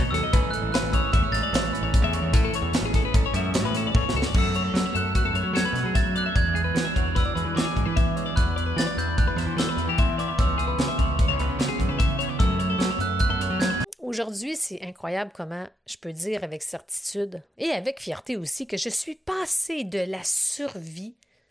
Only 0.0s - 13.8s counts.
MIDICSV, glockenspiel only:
0, 0, Header, 1, 2, 480
1, 0, Start_track
1, 0, Key_signature, 3, "major"
1, 0, Tempo, 402414
1, 404, Time_signature, 5, 2, 24, 8
1, 16514, End_track
2, 0, Start_track
2, 0, Title_t, "Glockenspiel"
2, 0, Program_c, 0, 9
2, 126, Note_on_c, 0, 88, 81
2, 603, Note_on_c, 0, 90, 75
2, 638, Note_off_c, 0, 88, 0
2, 849, Note_off_c, 0, 90, 0
2, 863, Note_on_c, 0, 90, 73
2, 1094, Note_off_c, 0, 90, 0
2, 1107, Note_on_c, 0, 88, 74
2, 1324, Note_off_c, 0, 88, 0
2, 1338, Note_on_c, 0, 88, 83
2, 1450, Note_off_c, 0, 88, 0
2, 1577, Note_on_c, 0, 93, 89
2, 4648, Note_off_c, 0, 93, 0
2, 5228, Note_on_c, 0, 88, 88
2, 5681, Note_off_c, 0, 88, 0
2, 5696, Note_on_c, 0, 88, 76
2, 5921, Note_on_c, 0, 90, 72
2, 5927, Note_off_c, 0, 88, 0
2, 6156, Note_off_c, 0, 90, 0
2, 6170, Note_on_c, 0, 90, 86
2, 6636, Note_on_c, 0, 92, 85
2, 6652, Note_off_c, 0, 90, 0
2, 7113, Note_on_c, 0, 93, 81
2, 7125, Note_off_c, 0, 92, 0
2, 7357, Note_off_c, 0, 93, 0
2, 7366, Note_on_c, 0, 90, 82
2, 7587, Note_on_c, 0, 92, 92
2, 7604, Note_off_c, 0, 90, 0
2, 8558, Note_on_c, 0, 88, 85
2, 8577, Note_off_c, 0, 92, 0
2, 9027, Note_on_c, 0, 86, 75
2, 9048, Note_off_c, 0, 88, 0
2, 9701, Note_off_c, 0, 86, 0
2, 9972, Note_on_c, 0, 90, 84
2, 10428, Note_off_c, 0, 90, 0
2, 10474, Note_on_c, 0, 93, 87
2, 10581, Note_off_c, 0, 93, 0
2, 10713, Note_on_c, 0, 91, 81
2, 10952, Note_on_c, 0, 90, 82
2, 10960, Note_off_c, 0, 91, 0
2, 11439, Note_on_c, 0, 88, 71
2, 11447, Note_off_c, 0, 90, 0
2, 11917, Note_on_c, 0, 84, 72
2, 11931, Note_off_c, 0, 88, 0
2, 12163, Note_off_c, 0, 84, 0
2, 12163, Note_on_c, 0, 86, 70
2, 12406, Note_off_c, 0, 86, 0
2, 12407, Note_on_c, 0, 88, 83
2, 12513, Note_off_c, 0, 88, 0
2, 12633, Note_on_c, 0, 88, 72
2, 13308, Note_off_c, 0, 88, 0
2, 14781, Note_on_c, 0, 88, 85
2, 15236, Note_off_c, 0, 88, 0
2, 15251, Note_on_c, 0, 88, 85
2, 15514, Note_off_c, 0, 88, 0
2, 15521, Note_on_c, 0, 90, 79
2, 15732, Note_off_c, 0, 90, 0
2, 15746, Note_on_c, 0, 90, 97
2, 16222, Note_on_c, 0, 92, 88
2, 16249, Note_off_c, 0, 90, 0
2, 16514, Note_off_c, 0, 92, 0
2, 16514, End_track
0, 0, End_of_file